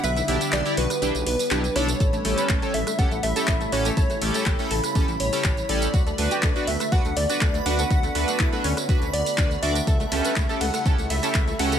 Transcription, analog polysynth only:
\new Staff \with { instrumentName = "Analog polysynth" } { \time 4/4 \key a \mixolydian \tempo 4 = 122 r8 <d' e' g'>8. <d' e' g'>16 r8 <d' e' g'>16 r8. <d' e' g'>16 r16 <d' e' a'>16 r16 | r8 <cis' g' a'>8. <cis' g' a'>16 r8 <cis' g' a'>16 r8 <cis' g' a'>16 r8 <cis' g' a'>16 r16 | r8 <cis' g' a'>8. <cis' g' a'>16 r8 <cis' g' a'>16 r8 <cis' g' a'>16 r8 <cis' g' a'>16 r16 | r8 <d' fis' b'>8. <d' fis' b'>16 r8 <d' fis' b'>16 r8 <d' fis' b'>16 r8 <d' fis' b'>16 r16 |
r8 <d' fis' b'>8. <d' fis' b'>16 r8 <d' fis' b'>16 r8. <d' fis' b'>16 r16 <d' fis' d''>16 r16 | r8 <cis' g' a'>8. <cis' g' a'>16 r8 <cis' g' a'>16 r8 <cis' g' a'>16 r8 <cis' g' a'>16 r16 | }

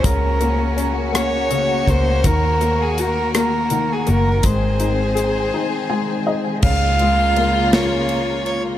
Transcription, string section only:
\new Staff \with { instrumentName = "String section" } { \time 6/8 \key des \major \tempo 4. = 55 << { <bes ges'>2.~ | <bes ges'>2. | <c' aes'>2. | <bes f'>2. | } \\ { des'2. | ees2.~ | ees2. | des2. | } >> }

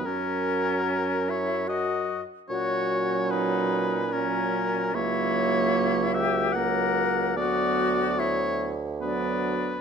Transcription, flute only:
\new Staff \with { instrumentName = "Flute" } { \time 3/4 \key fis \mixolydian \tempo 4 = 74 cis'4. e'8 fis'8 r8 | fis'4 dis'4 cis'4 | \key b \minor e'4. g'8 ais'4 | fis'4 e'8 r8 d'4 | }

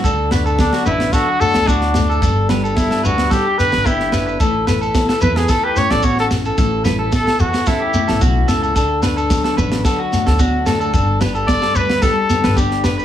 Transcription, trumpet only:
\new Staff \with { instrumentName = "Trumpet" } { \time 4/4 \key d \major \tempo 4 = 110 r4 d'8 e'8 fis'8 a'8 d'4 | r4 e'8 fis'8 g'8 b'8 e'4 | r4. b'16 gis'16 a'16 b'16 cis''16 d''16 cis''16 a'16 r8 | r4 a'8 fis'8 e'4 r4 |
r1 | r4 d''8 b'8 a'4 r4 | }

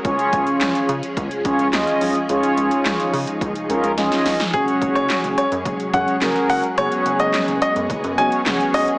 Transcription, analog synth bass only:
\new Staff \with { instrumentName = "Analog synth bass" } { \clef bass \time 4/4 \key cis \mixolydian \tempo 4 = 107 cis,16 r16 cis,16 r16 cis,16 r16 cis16 r16 cis,16 r16 cis,16 cis,16 dis,16 r16 b,,16 r16 | cis,16 r16 cis,16 r16 cis,16 r16 cis16 r16 cis,16 r16 cis,16 cis,16 cis,16 r16 cis,16 r16 | fis,,16 r16 fis,,16 fis,,16 r16 fis,,16 r16 fis,16 fis,,16 r16 fis,16 r16 fis,,16 r16 fis,,16 r16 | fis,,16 r16 fis,,16 fis,,16 r16 fis,,16 r16 fis,16 fis,,16 fis,16 fis,,16 r16 fis,,16 r16 b,,16 r16 | }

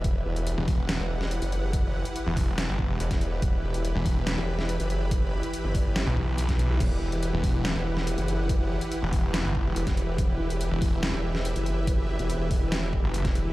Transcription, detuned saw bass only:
\new Staff \with { instrumentName = "Detuned saw bass" } { \clef bass \time 4/4 \key e \minor \tempo 4 = 142 r4 r16 e,,4 r4. r16 | r4 r16 e,,4 g,,8 e,,16 r4 | r4 r16 e,,4 r4. r16 | r2 r16 b,,4.~ b,,16 |
r4 r16 e,,4 r4. r16 | r4 r16 e,,4 g,,8 e,,16 r4 | r4 r16 e,,4 r4. r16 | r2 r8. fis,,8 r8. | }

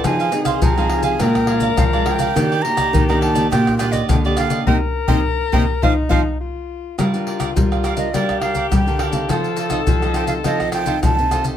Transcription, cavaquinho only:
\new Staff \with { instrumentName = "Cavaquinho" } { \time 4/4 \key f \mixolydian \tempo 4 = 104 <ees' aes' c'' f''>16 <aes' c'' f''>16 r16 <aes' c'' f''>16 <ees' aes' c'' f''>16 <aes' c'' f''>8 <aes' c'' f''>16 <aes' bes' d'' f''>16 r16 <aes' bes' d'' f''>16 <bes' d'' f''>8 <bes' d'' f''>16 <aes' bes' d'' f''>16 <bes' d'' f''>16 | <d' g' d'' ees''>16 <g' d'' ees''>16 r16 <g' d'' ees''>16 <d' g' d'' ees''>16 <g' d'' ees''>8 <g' d'' ees''>16 <d' g' d'' ees''>16 r16 <d' g' d'' ees''>16 <g' d'' ees''>8 <g' d'' ees''>16 <d' g' d'' ees''>16 <g' d'' ees''>16 | <bes' c'' ees''>16 r8 <bes' c'' ees''>16 r8 <bes' c'' ees''>16 r16 <c'' ees'' f''>16 r16 <c'' ees'' f''>16 r4 r16 | \key g \minor <g' bes' d'' f''>8 <g' bes' d'' f''>16 <g' bes' d'' f''>16 r16 <bes' d'' f''>16 <g' bes' d'' f''>16 <bes' d'' f''>16 <g' bes' d'' f''>16 <bes' d'' f''>16 <g' bes' d'' f''>16 <g' bes' d'' f''>16 r8 <g' bes' d'' f''>16 <bes' d'' f''>16 |
<f' a' c'' ees''>8 <f' a' c'' ees''>16 <f' a' c'' ees''>16 r16 <a' c'' ees''>16 <f' a' c'' ees''>16 <a' c'' ees''>16 <f' a' c'' ees''>16 <a' c'' ees''>16 <f' a' c'' ees''>16 <f' a' c'' ees''>16 r8 <f' a' c'' ees''>16 <a' c'' ees''>16 | }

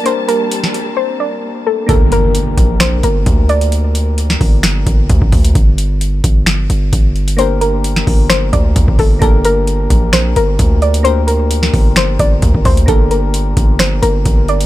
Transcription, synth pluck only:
\new Staff \with { instrumentName = "Synth pluck" } { \time 4/4 \key g \minor \tempo 4 = 131 c''8 bes'4. c''8 d''4 a'8 | a'8 bes'4. c''8 bes'4 d''8 | r1 | r1 |
c''8 bes'4. c''8 d''4 a'8 | a'8 bes'4. c''8 bes'4 d''8 | c''8 bes'4. c''8 d''4 c''8 | a'8 bes'4. c''8 bes'4 d''8 | }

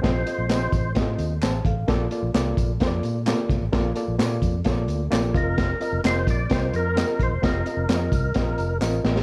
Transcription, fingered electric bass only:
\new Staff \with { instrumentName = "Fingered electric bass" } { \clef bass \time 4/4 \key bes \major \tempo 4 = 130 bes,,8 r16 bes,,8. a,,8 a,8 ees,8 a,,8 a,,8 | bes,,8 r16 bes,,16 c,8 bes,,8 f,8 bes,8. r16 c,16 a,,16 | bes,,8 r16 bes,,16 bes,8 f,8 bes,,8 d,8 bes,,8 f,,8~ | f,,8 r16 f,,16 f,,8 bes,,8 c,8 f,8. r16 bes,,16 e,,16 |
f,,8 r16 f,,16 f,8 c,8 bes,,8 f,,8 a,,8 a,,8 | }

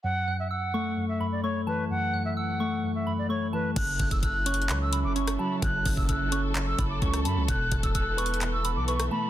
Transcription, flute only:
\new Staff \with { instrumentName = "Flute" } { \time 4/4 \key fis \minor \tempo 4 = 129 fis''8. e''16 fis''4~ fis''16 e''8 d''16 cis''8 b'8 | fis''8. e''16 fis''4~ fis''16 e''8 d''16 cis''8 b'8 | fis'''8. e'''16 fis'''4~ fis'''16 e'''8 d'''16 cis'''8 b''8 | fis'''8. e'''16 fis'''4~ fis'''16 e'''8 d'''16 cis'''8 b''8 |
fis'''8. e'''16 fis'''4~ fis'''16 e'''8 d'''16 cis'''8 b''8 | }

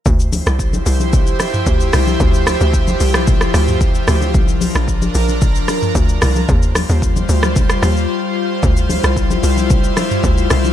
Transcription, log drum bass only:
\new Staff \with { instrumentName = "Log drum bass" } { \clef bass \time 4/4 \key d \minor \tempo 4 = 112 d,8. c,8. c,4 r8 d,8 c,8 | d,8. d,8. c,4 d,4 d,8 | c,8. bes,,8. bes,,4 r8 d,8 c,8 | ees,8. ees,8. d,4 ees,8 r4 |
d,8. c,8. c,4 r8 d,8 c,8 | }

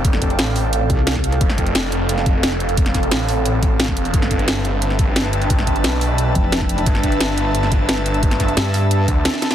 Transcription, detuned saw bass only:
\new Staff \with { instrumentName = "Detuned saw bass" } { \clef bass \time 4/4 \key g \mixolydian \tempo 4 = 176 f,,4 a,,4. r4. | f,,4 f,,2.~ | f,,4 a,,2. | g,,4 g,,2.~ |
g,,4 b,,4. r4. | g,,4 g,,2.~ | g,,4 r4. d,8 r4 | }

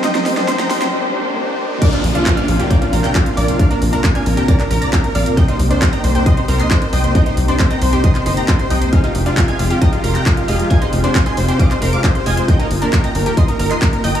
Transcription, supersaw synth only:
\new Staff \with { instrumentName = "Supersaw synth" } { \time 4/4 \key bes \mixolydian \tempo 4 = 135 <ees'' g''>16 c''16 r16 c''16 c''16 <g'' bes''>16 c''16 c''16 r2 | <bes' d''>16 f'16 r16 f'16 f'16 <d'' f''>16 f'16 f'16 <bes' g''>16 f'16 f'16 <bes' g''>16 f'16 f'16 <bes' d''>16 f'16 | <d'' f''>16 bes'16 r16 bes'16 bes'16 <f'' aes''>16 bes'16 bes'16 <d'' bes''>16 bes'16 bes'16 <d'' bes''>16 bes'16 bes'16 <d'' f''>16 bes'16 | <ees'' g''>16 c''16 r16 c''16 c''16 <g'' bes''>16 c''16 c''16 <ees'' c'''>16 c''16 c''16 <ees'' c'''>16 c''16 c''16 <ees'' g''>16 c''16 |
<ees'' g''>16 c''16 r16 c''16 c''16 <g'' bes''>16 c''16 c''16 <ees'' c'''>16 c''16 c''16 <g'' bes''>16 c''16 c''16 <ees'' g''>16 c''16 | <aes' f''>16 f'16 r16 f'16 f'16 <f'' aes''>16 f'16 f'16 <g'' bes''>16 f'16 f'16 <g'' bes''>16 f'16 f'16 <aes' f''>16 f'16 | <f'' aes''>16 c''16 r16 c''16 c''16 <aes'' c'''>16 c''16 c''16 <f'' d'''>16 c''16 c''16 <f'' d'''>16 c''16 c''16 <f'' aes''>16 c''16 | <ees'' g''>16 bes'16 r16 bes'16 bes'16 <g'' bes''>16 bes'16 bes'16 <ees'' c'''>16 bes'16 bes'16 <ees'' c'''>16 bes'16 bes'16 <ees'' g''>16 bes'16 | }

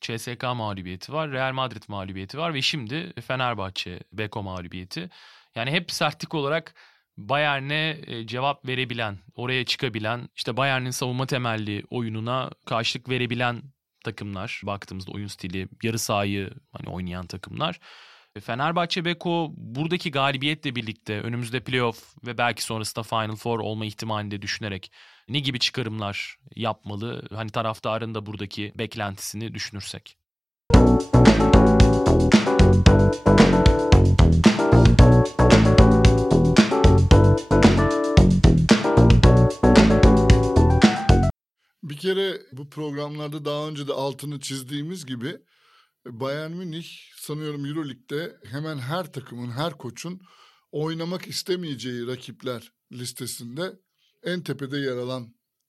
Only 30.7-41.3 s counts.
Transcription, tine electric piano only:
\new Staff \with { instrumentName = "Tine electric piano" } { \time 4/4 \key b \minor \tempo 4 = 113 << { ais'16 r2. r8. | r1 | r1 | r1 |
r2 r8 a''16 g''16 fis''16 g''16 fis''16 e''16 | } \\ { <cis' d' fis' a'>8 r16 <cis' d' fis' a'>16 r16 <cis' d' fis' a'>16 <cis' fis' g' b'>4. r16 <cis' fis' g' b'>8 r16 | <d' e' a' b'>8 r16 <d' e' a' b'>16 r16 <d' e' a' b'>8. r4 r16 <d' e' g' ais'>8 r16 | <d' fis' a' cis''>8 r16 <d' fis' a' cis''>16 r16 <d' fis' a' cis''>16 <cis' fis' g' b'>4. r16 <cis' fis' g' a'>8 r16 | <d' e' a' b'>8 r16 <d' e' a' b'>16 r16 <d' e' a' d''>8. r4 r16 <d' e' g' ais'>8 r16 |
<d' fis' a' cis''>8 r16 <d' fis' a' cis''>16 r16 <d' fis' a' cis''>16 <cis' fis' g' b'>4. r4 | } >> }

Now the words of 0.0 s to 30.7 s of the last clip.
CSK mağlubiyeti var. Real Madrid mağlubiyeti var ve şimdi Fenerbahçe Beko mağlubiyeti. Yani hep sertlik olarak Bayern'e e, cevap verebilen, oraya çıkabilen, işte Bayern'in savunma temelli oyununa karşılık verebilen takımlar. Baktığımızda oyun stili, yarı sahayı hani oynayan takımlar. Fenerbahçe Beko buradaki galibiyetle birlikte önümüzde playoff ve belki sonrasında Final Four olma ihtimalini de düşünerek ne gibi çıkarımlar yapmalı? Hani taraftarın da buradaki beklentisini düşünürsek.